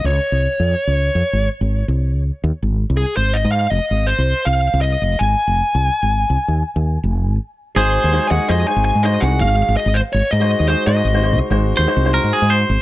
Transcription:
<<
  \new Staff \with { instrumentName = "Lead electric guitar" } { \time 7/4 \key aes \mixolydian \tempo 4 = 164 des''1 r2. | r4 aes'8 c''8 ees''8 f''8 ees''4 c''4 f''4 ees''4 | aes''1. r4 | c''4~ c''16. aes''32 ges''8 ees''8 aes''8 aes''8 ees''8 ges''8 f''4 ees''8 c''8 des''8 |
ees''4 c''8 ees''4. r1 | }
  \new Staff \with { instrumentName = "Clean electric guitar" } { \time 7/4 \key aes \mixolydian r1. r4 | r1. r4 | r1. r4 | aes'1.~ aes'4~ |
aes'1 c''4 bes'8 aes'8 c''4 | }
  \new Staff \with { instrumentName = "Grand piano" } { \time 7/4 \key aes \mixolydian r1. r4 | r1. r4 | r1. r4 | <aes ees' ges' c''>8. r16 <aes ees' ges' c''>8 <aes ees' ges' ees''>8 <aes ees' ges' c''>8 <aes ees' ges' c''>8. r16 <aes ees' ges' c''>8 <aes ees' ges' aes'>4.~ <aes ees' ges' aes'>16 r4 r16 |
r16 <aes ees' ges' c''>8. <aes ees' ges' ees''>8 <aes ees' ges' c''>8. <aes ees' ges' c''>16 <aes ees' ges' c''>8. <aes ees' ges' c''>8. r16 <aes ees' ges' c''>8 <aes ees' ges' c''>4.~ <aes ees' ges' c''>16 r8 | }
  \new Staff \with { instrumentName = "Fretless electric bass" } { \clef bass \time 7/4 \key aes \mixolydian des,8 r16 c,8 r16 f,8 r16 des,8. f,16 r16 aes,,8 r16 aes,,8. c,8. des,8 r16 ees,16 r16 | aes,,8. c,8 r16 aes,,8. aes,8. f,,16 r16 aes,,8. c,8 r16 c,8. c,8. f,,8 | aes,,8 r16 f,,8 r16 c,8 r16 aes,,8. c,16 r16 ees,8 r16 ees,8. f,,8. aes,,16 r4 | aes,,8. ees,8 r16 ees,16 r16 f,8 r16 aes,,8 aes,8. c,8 aes,,8. aes,,16 r16 aes,,8 r16 aes,,16 r16 |
aes,8. ees,8 r16 aes,8 aes,,8. c,16 r16 aes,,8. ees,16 r16 c,8. aes,16 r16 aes,8. aes,,16 r16 | }
>>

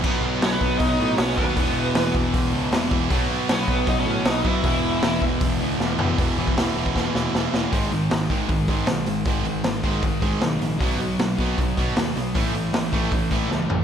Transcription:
<<
  \new Staff \with { instrumentName = "Lead electric guitar" } { \time 4/4 \key gis \phrygian \tempo 4 = 156 r4 <cis' cis''>16 <b b'>8. <dis' dis''>16 <dis' dis''>8. <cis' cis''>8 <b b'>8~ | <b b'>4. r2 r8 | r4 <cis' cis''>16 <b b'>8. <dis' dis''>16 <cis' cis''>8. <dis' dis''>8 <e' e''>8~ | <e' e''>4. r2 r8 |
r1 | r1 | r1 | r1 |
r1 | }
  \new Staff \with { instrumentName = "Distorted electric guitar" } { \clef bass \time 4/4 \key gis \phrygian <b, fis b>2~ <b, fis b>8 <b, fis b>8 <b, fis b>4 | <e, b, e>2~ <e, b, e>8 <e, b, e>8 <e, b, e>4 | <b, fis b>2~ <b, fis b>8 <b, fis b>8 <b, fis b>4 | <e, b, e>2~ <e, b, e>8 <e, b, e>8 <e, b, e>4 |
r1 | <gis, dis gis>4. <gis, dis gis>2~ <gis, dis gis>8 | <gis, dis gis>4. <gis, dis gis>2~ <gis, dis gis>8 | <b, fis b>4. <b, fis b>2~ <b, fis b>8 |
<a, e a>4. <a, e a>2~ <a, e a>8 | }
  \new Staff \with { instrumentName = "Distorted electric guitar" } { \clef bass \time 4/4 \key gis \phrygian <b, fis b>2.~ <b, fis b>8 <b, fis b>8 | <e, b, e>2.~ <e, b, e>8 <e, b, e>8 | <b, fis b>2.~ <b, fis b>8 <b, fis b>8 | <e, b, e>2.~ <e, b, e>8 <e, b, e>8 |
<e, b, e>8 <e, b, e>8 <e, b, e>8 <e, b, e>8 <e, b, e>8 <e, b, e>8 <e, b, e>8 <e, b, e>8 | <gis, dis gis>8 <gis, dis>8 <gis, dis>8 <gis, dis gis>8 <gis, dis>8 <gis, dis gis>8 <gis, dis>8 <gis, dis>8 | <gis, dis gis>8 <gis, dis>8 <gis, dis>8 <gis, dis gis>8 <gis, dis>8 <gis, dis gis>8 <gis, dis>8 <gis, dis>8 | <b, fis b>8 <b, fis>8 <b, fis>8 <b, fis b>8 <b, fis>8 <b, fis b>8 <b, fis>8 <b, fis>8 |
<a, e a>8 <a, e>8 <a, e>8 <a, e a>8 <a, e>8 <a, e a>8 <a, e>8 <a, e>8 | }
  \new Staff \with { instrumentName = "Distorted electric guitar" } { \clef bass \time 4/4 \key gis \phrygian <b, fis b>2.~ <b, fis b>8 <b, fis b>8 | <e, b, e>2.~ <e, b, e>8 <e, b, e>8 | <b, fis b>2.~ <b, fis b>8 <b, fis b>8 | <e, b, e>2.~ <e, b, e>8 <e, b, e>8 |
<e, b, e>8 <e, b, e>8 <e, b, e>8 <e, b, e>8 <e, b, e>8 <e, b, e>8 <e, b, e>8 <e, b, e>8 | <gis, dis gis>8 <gis, dis>8 <gis, dis>8 <gis, dis gis>8 <gis, dis>8 <gis, dis gis>8 <gis, dis>8 <gis, dis>8 | <gis, dis gis>8 <gis, dis>8 <gis, dis>8 <gis, dis gis>8 <gis, dis>8 <gis, dis gis>8 <gis, dis>8 <gis, dis>8 | <b, fis b>8 <b, fis>8 <b, fis>8 <b, fis b>8 <b, fis>8 <b, fis b>8 <b, fis>8 <b, fis>8 |
<a, e a>8 <a, e>8 <a, e>8 <a, e a>8 <a, e>8 <a, e a>8 <a, e>8 <a, e>8 | }
  \new Staff \with { instrumentName = "Picked electric bass" } { \clef bass \time 4/4 \key gis \phrygian b,,8 b,,8 b,,8 b,,8 b,,8 a,8 b,,8 dis,8 | e,,8 e,,8 e,,8 e,,8 e,,8 cis,8 e,,8 e,,8 | b,,8 b,,8 b,,8 b,,8 b,,8 a,8 b,,8 b,,8 | e,,8 e,,8 e,,8 e,,8 e,,8 cis,8 e,,8 e,,8 |
e,,8 e,,8 e,,8 e,,8 e,,8 e,,8 e,,8 e,,8 | gis,,8 gis,,8 gis,,8 gis,,8 gis,,4 b,,8 gis,,8 | gis,,8 gis,,8 gis,,8 gis,,8 gis,,4 b,,8 ais,,8 | b,,8 b,,8 b,,8 b,,8 b,,4 dis,8 b,,8 |
a,,8 a,,8 a,,8 a,,8 a,,4 cis,8 a,,8 | }
  \new DrumStaff \with { instrumentName = "Drums" } \drummode { \time 4/4 <cymc bd>4 <hho sn>8 bd8 <hho bd>4 <hho sn>8 bd8 | <hho bd>4 <hho sn>8 bd8 <hho bd>4 <hho sn>8 bd8 | <hho bd>4 <hho sn>8 bd8 <hho bd>4 <hho sn>8 bd8 | <hho bd>4 <hho sn>8 bd8 <hho bd>4 sn8 tomfh8 |
<hho bd>8. bd16 <hho sn>8. bd16 <bd sn>8 sn8 sn8 sn8 | <hho bd>8 hho8 <hho sn>8 <hho bd>8 <hho bd>8 <hho bd>8 <hho sn>8 hho8 | <hho bd>8 hho8 <hho sn>8 <hho bd>8 <hho bd>8 <hho bd>8 <hho sn>8 hho8 | <hho bd>8 hho8 <hho sn>8 <hho bd>8 <hho bd>8 <hho bd>8 <hho sn>8 hho8 |
<hho bd>8 hho8 <hho sn>8 <hho bd>8 <hho bd>8 <hho bd>8 sn8 tomfh8 | }
>>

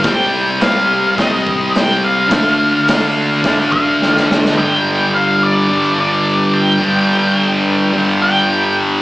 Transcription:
<<
  \new Staff \with { instrumentName = "Lead electric guitar" } { \time 4/4 \key c \dorian \tempo 4 = 106 g''4 f''4 ees''4 g''8 f''8~ | f''2~ f''8 f''4 r8 | g''4 f''8 d''4 d''4 g''8~ | g''2~ g''8 g''4 r8 | }
  \new Staff \with { instrumentName = "Distorted electric guitar" } { \clef bass \time 4/4 \key c \dorian <c g c'>2 <c g c'>2 | <d a d'>2 <d a d'>2 | <g, d g>2 <g, d g>2 | <g, d g>2 <g, d g>2 | }
  \new DrumStaff \with { instrumentName = "Drums" } \drummode { \time 4/4 <hho bd sn>4 <hho sn>4 <hho bd sn>8 bd8 <hho sn>4 | <hho bd sn>4 <hho sn>4 <hho bd sn>8 bd8 sn16 sn16 sn16 sn16 | r4 r4 r4 r4 | r4 r4 r4 r4 | }
>>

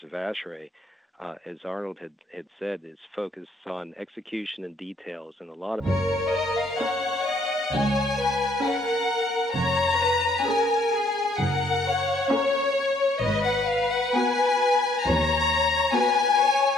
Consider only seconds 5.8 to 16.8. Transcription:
<<
  \new Staff \with { instrumentName = "Violin section" } { \time 4/4 \key fis \major \tempo 4 = 66 cis''8 dis''16 eis''16 fis''4 gis''4 fis''4 | ais''4 gis''4 fis''4 cis''4 | dis''16 fis''16 eis''16 fis''16 gis''4 ais''4 gis''4 | }
  \new Staff \with { instrumentName = "Violin section" } { \time 4/4 \key fis \major ais'4 cis''8 dis''8 cis''8 b'8 ais'4 | cis''8 b'8 ais'8 gis'8 ais'8 cis''4. | b'2 cis''4 b'8 cis''8 | }
  \new Staff \with { instrumentName = "Viola section" } { \time 4/4 \key fis \major r4 <cis' ais'>4 r4 <cis' ais'>4 | r4 <cis' gis'>4 r4 <cis' ais'>4 | r4 <b fis'>4 r4 <b fis'>4 | }
  \new Staff \with { instrumentName = "Cello section" } { \clef bass \time 4/4 \key fis \major fis,4 r4 cis,4 r4 | eis,4 r4 fis,4 r4 | gis,4 r4 dis,4 r4 | }
  \new Staff \with { instrumentName = "Double bass section" } { \clef bass \time 4/4 \key fis \major fis,,4 r4 cis,4 r4 | eis,,4 r4 fis,,4 r4 | gis,,4 r4 dis,4 r4 | }
>>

